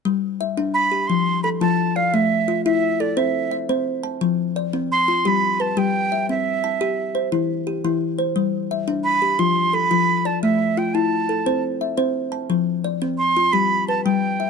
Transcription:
X:1
M:12/8
L:1/8
Q:3/8=116
K:Gmix
V:1 name="Flute"
z4 b2 c'2 b a2 f | e3 e2 d e2 z4 | z4 c'2 b2 a g3 | e6 z6 |
z4 b2 c'2 b3 a | e2 g a4 z4 z | z4 c'2 b2 a g3 |]
V:2 name="Kalimba"
z2 e3 G2 z A F2 d- | d z F3 A c2 e c2 a- | a z d3 F G2 B G2 e- | e z a3 c E2 G E2 c- |
c z e3 G F2 A F2 d- | d z F3 A c2 e c2 a- | a z d3 F G2 B3 e |]
V:3 name="Kalimba" clef=bass
G,2 z D2 z F,2 z F,2 z | A,2 z E2 z C2 z C2 z | F,2 z C2 z G,2 z G,2 z | C2 z G2 z E,2 z E,2 z |
G,2 z D2 z F,2 z F,2 z | A,2 z E2 z C2 z C2 z | F,2 z C2 z G,2 z G,2 z |]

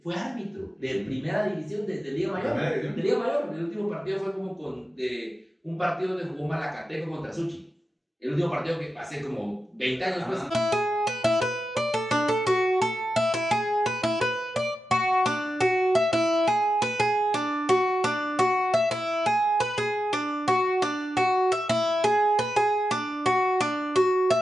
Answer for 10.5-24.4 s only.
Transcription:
X:1
M:4/4
L:1/8
Q:1/4=172
K:Dlyd
V:1 name="Cuban tres"
E G2 B E B2 d | A D A F2 A2 E | E G2 B E B2 d | z F2 D2 F2 e |
E2 G2 B G2 D- | D F2 D2 F2 e | E2 G2 B G2 D- | D F2 D2 F2 e |
E2 G2 B G2 D- | D F2 D2 F2 e |]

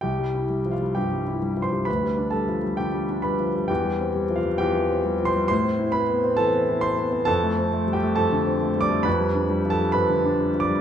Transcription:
X:1
M:4/4
L:1/8
Q:1/4=133
K:C
V:1 name="Grand piano"
[Gg]3 [Ff] [Gg]3 [cc'] | [Bb]2 [Aa]2 [Gg]2 [Bb]2 | [Gg]3 [Ff] [Gg]3 [cc'] | [cc']2 [Bb]2 [Aa]2 [cc']2 |
[Aa]3 [Gg] [Aa]3 [dd'] | [Bb]3 [Aa] [Bb]3 [dd'] |]
V:2 name="Grand piano" clef=bass
(3C,, G, E (3G, F, G, (3G,, G, E (3G, F, G, | (3D,, G, D (3G, F, G, (3D, G, D (3G, F, G, | (3E,, G, C (3G, F, G, (3E,, E, C (3G, F, G, | (3A,, C E (3C B, C (3E, C E (3C B, C |
(3F,, A, C (3A, G, A, (3F,, D, C (3A, G, A, | (3F,, G, D (3G, F, G, (3F,, D, D (3G, F, G, |]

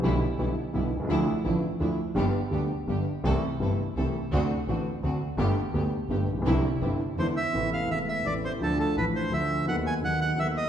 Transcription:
X:1
M:3/4
L:1/16
Q:1/4=169
K:Gmix
V:1 name="Bandoneon"
z12 | z12 | z12 | z12 |
z12 | z12 | z8 c2 e2- | [K:Ddor] e2 f2 e2 e2 d2 c2 |
A2 A2 B2 c2 e4 | ^f2 ^g2 f2 f2 e2 ^d2 |]
V:2 name="Vibraphone"
G4 z8 | z12 | z12 | z12 |
z12 | z12 | z12 | [K:Ddor] z12 |
z12 | z12 |]
V:3 name="String section"
[G,B,E]2 z2 [G,B,E]2 z2 [G,B,E]2 z2 | [F,DE]2 z2 [F,DE]2 z2 [F,DE]2 z2 | [B,DG]2 z2 [B,DG]2 z2 [B,DG]2 z2 | [CEA]2 z2 [CEA]2 z2 [CEA]2 z2 |
[CD^F]2 z2 [CDF]2 z2 [CDF]2 z2 | [A,B,G]2 z2 [A,B,G]2 z2 [A,B,G]2 z2 | [CDE]2 z2 [CDE]2 z2 [^G,DE]2 z2 | [K:Ddor] z12 |
z12 | z12 |]
V:4 name="Grand piano" clef=bass
[B,,,B,,D,G,B,E]2 z2 [B,,,B,,D,G,B,E]2 z2 [B,,,B,,D,G,B,E]2 z/2 B,,,/2 C,,/2 _D,,/2 | [D,,D,F,A,E]2 z2 [A,,,A,,D,F,A,E]2 z2 [D,,D,F,A,E]2 z2 | [G,,,G,,D,G,B,G]2 z2 [D,,D,G,B,G]2 z2 [G,,,G,,D,G,B,G]2 z2 | [C,,C,E,A,CG]2 z2 [G,,,G,,E,A,CG]2 z2 [C,,C,E,A,CG]2 z2 |
[D,,D,A,C^F]2 z2 [A,,,A,,D,A,CF]2 z2 [D,,D,A,CF]2 z2 | [G,,,G,,D,A,B,G]2 z2 [D,,D,A,B,G]2 z2 [G,,,G,,D,A,B,G]2 z/2 A,,,/2 _B,,,/2 =B,,,/2 | [C,,C,D,G,CE]2 z2 [G,,,G,,D,G,CE]2 z2 [E,,D,E,^G,B,E]2 z2 | [K:Ddor] [A,,,A,,C,A,B,E]4 [E,,,E,,C,A,B,]4 [A,,,A,,C,A,B,E]4 |
[D,,D,F,A,DA]4 [A,,,A,,F,A,DA]4 [D,,D,F,A,DA]4 | [^D,,^D,^F,B,^DA]4 [D,,D,F,B,DA]4 [D,,D,F,B,DA]4 |]
V:5 name="Double bass" clef=bass
B,,,2 z2 B,,,2 z2 B,,,2 C,,2 | D,,2 z2 A,,,2 z2 D,,2 z2 | G,,,2 z2 D,,2 z2 G,,,2 z2 | C,,2 z2 G,,,2 z2 C,,2 z2 |
D,,2 z2 A,,,2 z2 D,,2 z2 | G,,,2 z2 D,,2 z2 G,,,2 _B,,,2 | C,,2 z2 G,,,2 z2 E,,2 z2 | [K:Ddor] A,,,4 E,,,4 A,,,4 |
D,,4 A,,,4 D,,4 | ^D,,4 D,,4 D,,4 |]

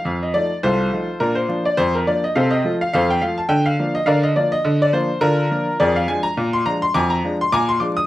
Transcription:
X:1
M:2/4
L:1/16
Q:"Swing 16ths" 1/4=104
K:Bb
V:1 name="Upright piano"
f e d2 [FAc]4 | [DFB] c2 d c B d e | [Acf] e2 f [Acf] g f a | g f2 e [Bdf] e d e- |
e d c2 [DFB]4 | [K:Bbmix] [ABd] f a b2 c' b c' | [abd'] b2 c' [abd'] c' d' e' |]
V:2 name="Upright piano" clef=bass
F,,2 [F,A,E]2 C,,2 [F,A,E]2 | B,,2 [F,B,D]2 F,,2 [F,B,D]2 | C,2 [F,A,F]2 F,,2 [F,A,F]2 | D,2 [F,B,D]2 D,2 [F,B,D]2 |
D,2 [F,B,D]2 D,2 [F,B,D]2 | [K:Bbmix] F,,2 [F,A,D]2 B,,2 [F,A,D]2 | F,,2 [F,A,D]2 B,,2 [F,A,D]2 |]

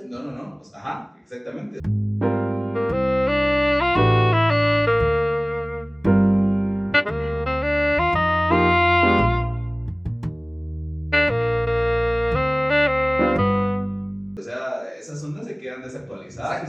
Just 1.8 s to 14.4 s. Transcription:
X:1
M:4/4
L:1/16
Q:"Swing" 1/4=115
K:Eb
V:1 name="Tenor saxophone"
z6 B,2 C2 D4 F2 | _G2 =E2 D2 B,8 z2 | z6 D3/2 A,/2 B,2 C2 D2 F2 | E2 F8 z6 |
z6 D2 B,2 B,6 | C2 D2 C4 =B,4 z4 |]
V:2 name="Upright piano"
z2 [G,CFB]6 z8 | [=A,DG=B]2 z12 z2 | [G,CFB]8- [G,CFB]2 z6 | z2 [F,B,EG]2 z2 [A,_CDG]2 z8 |
z16 | z6 [G,_CDF]2 z8 |]
V:3 name="Upright bass" clef=bass
A,,,8 C,,8 | =A,,,8 D,,8 | G,,,6 z2 D,,6 E,,2 | F,,8 B,,,4- (3B,,,2 F,,2 B,,2 |
E,,8 B,,,8 | D,,8 G,,,8 |]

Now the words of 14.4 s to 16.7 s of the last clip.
O sea, esas ondas se quedan desactualizadas.